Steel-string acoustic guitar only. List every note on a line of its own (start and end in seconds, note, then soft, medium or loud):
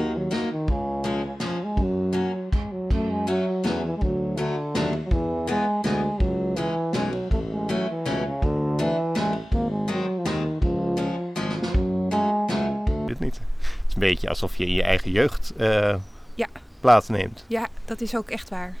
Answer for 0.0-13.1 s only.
0.00 0.11 F#3 medium
0.00 0.11 A#3 medium
0.00 0.11 D#4 soft
0.31 0.48 F#3 medium
0.31 0.48 A#3 medium
0.31 0.48 D#4 medium
1.04 1.21 F3 medium
1.04 1.21 G#3 soft
1.04 1.21 C#4 medium
1.40 1.57 F3 soft
1.40 1.57 G#3 soft
1.40 1.57 C#4 medium
2.13 2.31 F#3 medium
2.13 2.31 A#3 soft
2.13 2.31 C#4 medium
3.27 3.45 F#3 medium
3.27 3.44 A3 medium
3.27 3.45 C#4 medium
3.64 3.81 F#3 soft
3.64 3.81 A3 medium
3.64 3.82 C#4 medium
4.37 4.54 F#3 medium
4.37 4.55 A3 medium
4.37 4.55 D4 medium
4.75 4.92 F#3 medium
4.75 4.92 A3 medium
4.75 4.92 D4 medium
5.47 5.64 E3 medium
5.47 5.64 G#3 soft
5.47 5.64 B3 medium
5.84 6.00 E3 medium
5.84 6.01 G#3 medium
5.84 6.01 B3 medium
6.56 6.73 E3 medium
6.56 6.73 G#3 soft
6.56 6.74 C#4 medium
6.94 7.11 E3 medium
6.94 7.11 G#3 soft
6.94 7.11 C#4 medium
7.69 7.86 E3 medium
7.69 7.86 A3 medium
7.69 7.87 C#4 medium
8.05 8.23 E3 medium
8.05 8.23 A3 medium
8.05 8.23 C#4 medium
8.79 8.96 E3 medium
8.79 8.96 A3 medium
8.79 8.97 D4 medium
9.15 9.32 E3 medium
9.15 9.32 A3 soft
9.15 9.33 D4 medium
9.88 10.05 D#3 medium
9.88 10.05 G#3 medium
9.88 10.05 C4 medium
10.25 10.42 D#3 medium
10.25 10.42 G#3 medium
10.25 10.43 C4 medium
10.97 11.15 F3 soft
10.97 11.15 G#3 soft
10.97 11.15 C#4 medium
11.36 11.53 F3 medium
11.36 11.54 G#3 medium
11.36 11.54 C#4 medium
12.11 12.28 F#3 medium
12.11 12.29 A3 soft
12.11 12.29 C#4 soft
12.48 12.66 F#3 soft
12.48 12.66 A3 medium
12.48 12.66 C#4 medium